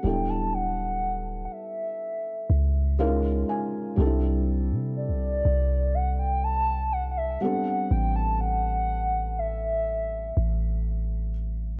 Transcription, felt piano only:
\new Staff \with { instrumentName = "Felt piano" } { \time 4/4 \key a \dorian \tempo 4 = 61 << { r2. eis''8 gis''8 | r1 | r1 | } \\ { <g b d' e' a'>2. <gis cis' dis' e' eis' ais'>4 | <g c' d' ees' e' a'>2.~ <g c' d' ees' e' a'>8 <g b c' d' a'>8~ | <g b c' d' a'>2.~ <g b c' d' a'>8 r8 | } >> }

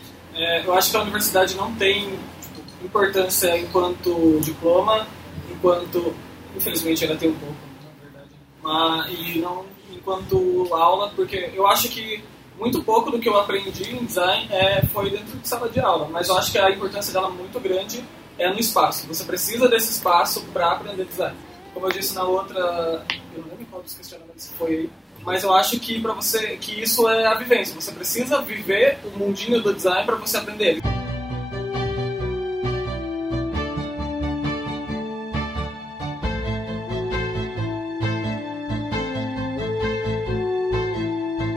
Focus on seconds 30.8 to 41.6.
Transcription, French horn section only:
\new Staff \with { instrumentName = "French horn section" } { \time 12/8 \key a \dorian \tempo 4. = 89 b4. g'4. fis'4. e'4. | d'2. a2~ a8 r8 | a4. fis'4. e'4. d'4. | c'4. a'4. fis'4. e'4. | }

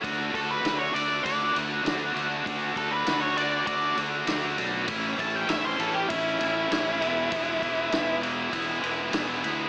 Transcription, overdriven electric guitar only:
\new Staff \with { instrumentName = "Overdriven electric guitar" } { \time 4/4 \key d \lydian \tempo 4 = 99 <d a d' fis'>8 <d a d' fis'>8 <d a d' fis'>8 <d a d' fis'>8 <d a d' fis'>8 <d a d' fis'>8 <d a d' fis'>8 <d a d' fis'>8 | <d a d' fis'>8 <d a d' fis'>8 <d a d' fis'>8 <d a d' fis'>8 <d a d' fis'>8 <d a d' fis'>8 <d a d' fis'>8 <d a d' fis'>8 | <a, e a cis' e'>8 <a, e a cis' e'>8 <a, e a cis' e'>8 <a, e a cis' e'>8 <a, e a cis' e'>8 <a, e a cis' e'>8 <a, e a cis' e'>8 <e gis b e'>8 | <e gis b e'>8 <e gis b e'>8 <e gis b e'>8 <e gis b e'>8 <e gis b e'>8 <e gis b e'>8 <e gis b e'>8 <e gis b e'>8 | }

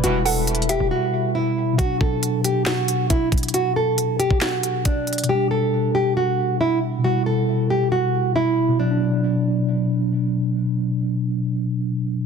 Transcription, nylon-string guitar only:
\new Staff \with { instrumentName = "Nylon-string guitar" } { \time 4/4 \key b \minor \tempo 4 = 137 fis'8 a'4 g'8 fis'4 e'4 | fis'8 a'4 g'8 fis'4 e'8 r8 | fis'8 a'4 g'8 fis'4 d'4 | g'8 a'4 g'8 fis'4 e'8 r8 |
fis'8 a'4 g'8 fis'4 e'4 | d'2. r4 | r1 | }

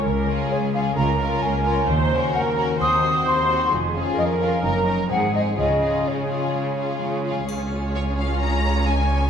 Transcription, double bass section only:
\new Staff \with { instrumentName = "Double bass section" } { \clef bass \time 4/4 \key des \major \tempo 4 = 130 des,4 r4 des,4 r4 | ees,4 r4 ees,4 r4 | f,,4 r4 ges,,4 aes,,4 | des,4 r2. |
des,1 | }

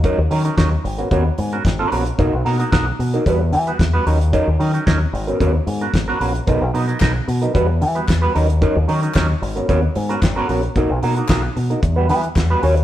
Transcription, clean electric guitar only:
\new Staff \with { instrumentName = "Clean electric guitar" } { \time 4/4 \key gis \minor \tempo 4 = 112 <fis cis' dis' ais'>16 r16 <fis cis' dis' ais'>16 <fis cis' dis' ais'>16 <fis cis' dis' ais'>16 r8 <b cis' fis' ais'>16 <b cis' fis' ais'>16 r8 <b cis' fis' ais'>16 r16 <b cis' fis' ais'>16 <b cis' fis' ais'>16 r16 | <ais dis' fis' ais'>16 r16 <ais dis' fis' ais'>16 <ais dis' fis' ais'>16 <ais dis' fis' ais'>16 r8 <ais dis' fis' ais'>16 <g b fis' b'>16 r8 <g b fis' b'>16 r16 <g b fis' b'>16 <fis cis' dis' ais'>16 r16 | <fis cis' dis' ais'>16 r16 <fis cis' dis' ais'>16 <fis cis' dis' ais'>16 <fis cis' dis' ais'>16 r8 <b cis' fis' ais'>16 <b cis' fis' ais'>16 r8 <b cis' fis' ais'>16 r16 <b cis' fis' ais'>16 <b cis' fis' ais'>16 r16 | <fis b dis' ais'>16 r16 <fis b dis' ais'>16 <fis b dis' ais'>16 <fis b dis' ais'>16 r8 <fis b dis' ais'>16 <g b fis' b'>16 r8 <g b fis' b'>16 r16 <g b fis' b'>16 <fis cis' dis' ais'>16 r16 |
<fis cis' dis' ais'>16 r16 <fis cis' dis' ais'>16 <fis cis' dis' ais'>16 <fis cis' dis' ais'>16 r8 <b cis' fis' ais'>16 <b cis' fis' ais'>16 r8 <b cis' fis' ais'>16 r16 <b cis' fis' ais'>16 <b cis' fis' ais'>16 r16 | <ais dis' fis' ais'>16 r16 <ais dis' fis' ais'>16 <ais dis' fis' ais'>16 <ais dis' fis' ais'>16 r8 <ais dis' fis' ais'>16 r16 <g b fis' b'>16 <g b fis' b'>16 r8 <g b fis' b'>16 <cis' fis' ais' cis''>16 r16 | }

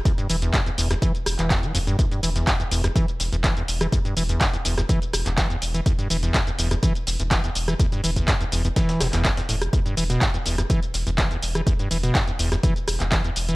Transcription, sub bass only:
\new Staff \with { instrumentName = "Sub bass" } { \clef bass \time 4/4 \key e \minor \tempo 4 = 124 r8 e,,8 r8 e,,8 r8 e,,16 e,,8 r16 e,,8 | r8 e,,8 r8 e,,8 r8 e,,16 e,,8 r16 e,,8 | r8 e,,8 r8 e,,8 r8 e,,16 e,,8 r16 e,,8 | r8 e,,8 r8 e,,8 r8 e,,16 e,,8 r16 e,,8 |
r8 e,,8 r8 e,,8 r8 e,,16 e,,8 r16 e,,8 | r8 e,,8 r8 e,,8 r8 e,,16 e,,8 r16 e,,8 | r8 e,,8 r8 e,,8 r8 e,,16 e,,8 r16 e,,8 | }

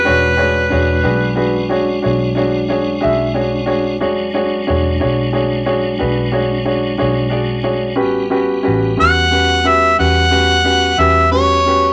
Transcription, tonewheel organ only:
\new Staff \with { instrumentName = "Tonewheel organ" } { \time 12/8 \key e \mixolydian \tempo 4. = 60 <gis cis' d' fis'>1. | <fis gis cis' d'>1. | <g b cis' fis'>1. | }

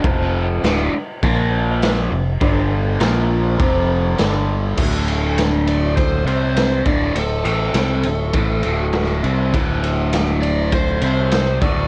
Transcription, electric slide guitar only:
\new Staff \with { instrumentName = "Electric slide guitar" } { \time 4/4 \key d \minor \tempo 4 = 101 r1 | r1 | r4. d''8 c''8 c''4 d''8 | a'8 a'2. r8 |
r4. d''8 c''8 c''4 d''8 | }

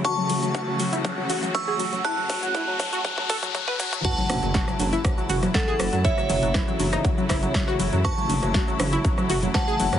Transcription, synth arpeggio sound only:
\new Staff \with { instrumentName = "Synth arpeggio sound" } { \clef bass \time 4/4 \key fis \minor \tempo 4 = 120 fis'16 fis16 fis16 fis16 fis'16 fis16 fis16 e'16 fis16 fis16 fis'16 fis16 fis16 gis'16 fis16 fis16 | e'16 fis16 fis16 fis16 e'16 fis16 fis16 fis'16 fis16 fis16 a'16 fis16 fis16 b'16 fis16 fis16 | fis'16 fis16 fis16 fis16 fis'16 fis16 fis16 e'16 fis16 fis16 fis'16 fis16 fis16 gis'16 fis16 fis16 | e'16 fis16 fis16 fis16 e'16 fis16 fis16 dis'16 fis16 fis16 e'16 fis16 fis16 fis'16 fis16 fis16 |
fis'16 fis16 fis16 fis16 fis'16 fis16 fis16 e'16 fis16 fis16 fis'16 fis16 fis16 gis'16 fis16 fis16 | }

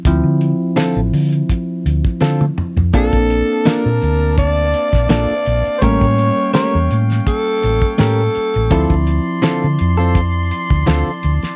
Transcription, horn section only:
\new Staff \with { instrumentName = "Horn section" } { \time 4/4 \key d \minor \tempo 4 = 83 << { r1 | <d'' a''>1 | <cis'' g''>1 | <d'' a''>1 | } \\ { r1 | f''1~ | f''1 | c'''1 | } >> }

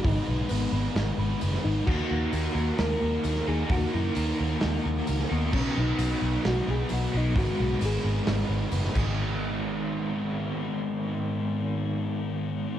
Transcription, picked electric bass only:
\new Staff \with { instrumentName = "Picked electric bass" } { \clef bass \time 4/4 \key gis \minor \tempo 4 = 131 gis,,8 b,,8 gis,,8 gis,,8 gis,,8 gis,,8 fis,,8 gis,,8 | dis,8 dis,8 dis,8 dis,8 dis,8 dis,8 dis,8 dis,8 | dis,8 fis,8 dis,8 dis,8 dis,8 dis,8 cis,8 dis,8 | b,,8 b,,8 b,,8 b,,8 b,,8 b,,8 b,,8 b,,8 |
gis,,8 b,,8 gis,,8 gis,,8 gis,,8 gis,,8 fis,,8 gis,,8~ | gis,,1~ | gis,,1 | }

